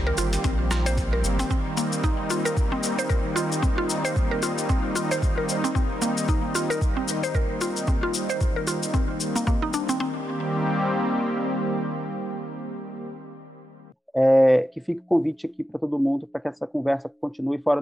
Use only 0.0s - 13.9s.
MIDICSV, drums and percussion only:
0, 0, Header, 1, 2, 480
1, 0, Start_track
1, 0, Key_signature, -3, "minor"
1, 0, Tempo, 530973
1, 1360, Time_signature, 4, 2, 24, 8
1, 12586, End_track
2, 0, Start_track
2, 0, Title_t, "Drums"
2, 161, Note_on_c, 9, 82, 79
2, 251, Note_off_c, 9, 82, 0
2, 297, Note_on_c, 9, 42, 51
2, 299, Note_on_c, 9, 82, 43
2, 387, Note_off_c, 9, 42, 0
2, 390, Note_off_c, 9, 82, 0
2, 399, Note_on_c, 9, 42, 38
2, 400, Note_on_c, 9, 36, 98
2, 402, Note_on_c, 9, 82, 30
2, 490, Note_off_c, 9, 36, 0
2, 490, Note_off_c, 9, 42, 0
2, 492, Note_off_c, 9, 82, 0
2, 641, Note_on_c, 9, 37, 71
2, 643, Note_on_c, 9, 82, 70
2, 731, Note_off_c, 9, 37, 0
2, 734, Note_off_c, 9, 82, 0
2, 780, Note_on_c, 9, 42, 51
2, 782, Note_on_c, 9, 82, 42
2, 870, Note_off_c, 9, 42, 0
2, 873, Note_off_c, 9, 82, 0
2, 879, Note_on_c, 9, 36, 104
2, 882, Note_on_c, 9, 42, 37
2, 884, Note_on_c, 9, 82, 31
2, 970, Note_off_c, 9, 36, 0
2, 972, Note_off_c, 9, 42, 0
2, 975, Note_off_c, 9, 82, 0
2, 1125, Note_on_c, 9, 82, 68
2, 1215, Note_off_c, 9, 82, 0
2, 1260, Note_on_c, 9, 42, 47
2, 1262, Note_on_c, 9, 82, 43
2, 1350, Note_off_c, 9, 42, 0
2, 1353, Note_off_c, 9, 82, 0
2, 1360, Note_on_c, 9, 36, 94
2, 1362, Note_on_c, 9, 82, 34
2, 1450, Note_off_c, 9, 36, 0
2, 1453, Note_off_c, 9, 82, 0
2, 1604, Note_on_c, 9, 82, 76
2, 1695, Note_off_c, 9, 82, 0
2, 1741, Note_on_c, 9, 82, 39
2, 1832, Note_off_c, 9, 82, 0
2, 1841, Note_on_c, 9, 36, 88
2, 1843, Note_on_c, 9, 82, 31
2, 1931, Note_off_c, 9, 36, 0
2, 1933, Note_off_c, 9, 82, 0
2, 2082, Note_on_c, 9, 82, 72
2, 2172, Note_off_c, 9, 82, 0
2, 2222, Note_on_c, 9, 82, 41
2, 2313, Note_off_c, 9, 82, 0
2, 2321, Note_on_c, 9, 36, 101
2, 2324, Note_on_c, 9, 82, 29
2, 2412, Note_off_c, 9, 36, 0
2, 2414, Note_off_c, 9, 82, 0
2, 2562, Note_on_c, 9, 82, 67
2, 2653, Note_off_c, 9, 82, 0
2, 2702, Note_on_c, 9, 82, 41
2, 2793, Note_off_c, 9, 82, 0
2, 2802, Note_on_c, 9, 36, 95
2, 2803, Note_on_c, 9, 82, 30
2, 2892, Note_off_c, 9, 36, 0
2, 2894, Note_off_c, 9, 82, 0
2, 3045, Note_on_c, 9, 82, 64
2, 3135, Note_off_c, 9, 82, 0
2, 3184, Note_on_c, 9, 82, 41
2, 3274, Note_off_c, 9, 82, 0
2, 3282, Note_on_c, 9, 36, 90
2, 3285, Note_on_c, 9, 82, 31
2, 3373, Note_off_c, 9, 36, 0
2, 3375, Note_off_c, 9, 82, 0
2, 3524, Note_on_c, 9, 82, 74
2, 3614, Note_off_c, 9, 82, 0
2, 3663, Note_on_c, 9, 82, 39
2, 3753, Note_off_c, 9, 82, 0
2, 3763, Note_on_c, 9, 36, 91
2, 3764, Note_on_c, 9, 82, 30
2, 3853, Note_off_c, 9, 36, 0
2, 3854, Note_off_c, 9, 82, 0
2, 4002, Note_on_c, 9, 82, 70
2, 4093, Note_off_c, 9, 82, 0
2, 4142, Note_on_c, 9, 82, 41
2, 4233, Note_off_c, 9, 82, 0
2, 4243, Note_on_c, 9, 36, 88
2, 4244, Note_on_c, 9, 82, 27
2, 4333, Note_off_c, 9, 36, 0
2, 4334, Note_off_c, 9, 82, 0
2, 4485, Note_on_c, 9, 82, 68
2, 4575, Note_off_c, 9, 82, 0
2, 4624, Note_on_c, 9, 82, 42
2, 4714, Note_off_c, 9, 82, 0
2, 4722, Note_on_c, 9, 36, 87
2, 4727, Note_on_c, 9, 82, 27
2, 4812, Note_off_c, 9, 36, 0
2, 4817, Note_off_c, 9, 82, 0
2, 4964, Note_on_c, 9, 82, 65
2, 5055, Note_off_c, 9, 82, 0
2, 5104, Note_on_c, 9, 82, 37
2, 5195, Note_off_c, 9, 82, 0
2, 5202, Note_on_c, 9, 36, 88
2, 5206, Note_on_c, 9, 82, 29
2, 5292, Note_off_c, 9, 36, 0
2, 5296, Note_off_c, 9, 82, 0
2, 5442, Note_on_c, 9, 82, 68
2, 5532, Note_off_c, 9, 82, 0
2, 5582, Note_on_c, 9, 82, 39
2, 5673, Note_off_c, 9, 82, 0
2, 5681, Note_on_c, 9, 36, 89
2, 5683, Note_on_c, 9, 82, 30
2, 5771, Note_off_c, 9, 36, 0
2, 5773, Note_off_c, 9, 82, 0
2, 5923, Note_on_c, 9, 82, 65
2, 6014, Note_off_c, 9, 82, 0
2, 6064, Note_on_c, 9, 82, 40
2, 6155, Note_off_c, 9, 82, 0
2, 6160, Note_on_c, 9, 36, 83
2, 6163, Note_on_c, 9, 82, 27
2, 6250, Note_off_c, 9, 36, 0
2, 6254, Note_off_c, 9, 82, 0
2, 6404, Note_on_c, 9, 82, 64
2, 6494, Note_off_c, 9, 82, 0
2, 6543, Note_on_c, 9, 82, 37
2, 6633, Note_off_c, 9, 82, 0
2, 6641, Note_on_c, 9, 36, 94
2, 6643, Note_on_c, 9, 82, 28
2, 6731, Note_off_c, 9, 36, 0
2, 6734, Note_off_c, 9, 82, 0
2, 6882, Note_on_c, 9, 82, 63
2, 6972, Note_off_c, 9, 82, 0
2, 7021, Note_on_c, 9, 82, 34
2, 7111, Note_off_c, 9, 82, 0
2, 7120, Note_on_c, 9, 36, 91
2, 7120, Note_on_c, 9, 82, 31
2, 7210, Note_off_c, 9, 82, 0
2, 7211, Note_off_c, 9, 36, 0
2, 7361, Note_on_c, 9, 82, 67
2, 7451, Note_off_c, 9, 82, 0
2, 7500, Note_on_c, 9, 82, 37
2, 7591, Note_off_c, 9, 82, 0
2, 7601, Note_on_c, 9, 36, 84
2, 7602, Note_on_c, 9, 82, 29
2, 7691, Note_off_c, 9, 36, 0
2, 7693, Note_off_c, 9, 82, 0
2, 7842, Note_on_c, 9, 82, 66
2, 7933, Note_off_c, 9, 82, 0
2, 7982, Note_on_c, 9, 82, 40
2, 8073, Note_off_c, 9, 82, 0
2, 8082, Note_on_c, 9, 36, 86
2, 8082, Note_on_c, 9, 82, 25
2, 8172, Note_off_c, 9, 82, 0
2, 8173, Note_off_c, 9, 36, 0
2, 8321, Note_on_c, 9, 82, 61
2, 8411, Note_off_c, 9, 82, 0
2, 8461, Note_on_c, 9, 82, 38
2, 8552, Note_off_c, 9, 82, 0
2, 8562, Note_on_c, 9, 36, 94
2, 8563, Note_on_c, 9, 82, 29
2, 8653, Note_off_c, 9, 36, 0
2, 8653, Note_off_c, 9, 82, 0
2, 8803, Note_on_c, 9, 82, 58
2, 8893, Note_off_c, 9, 82, 0
2, 8941, Note_on_c, 9, 82, 36
2, 9031, Note_off_c, 9, 82, 0
2, 12586, End_track
0, 0, End_of_file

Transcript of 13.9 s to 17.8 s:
é, que fique o convite aqui para todo mundo para que essa conversa continue fora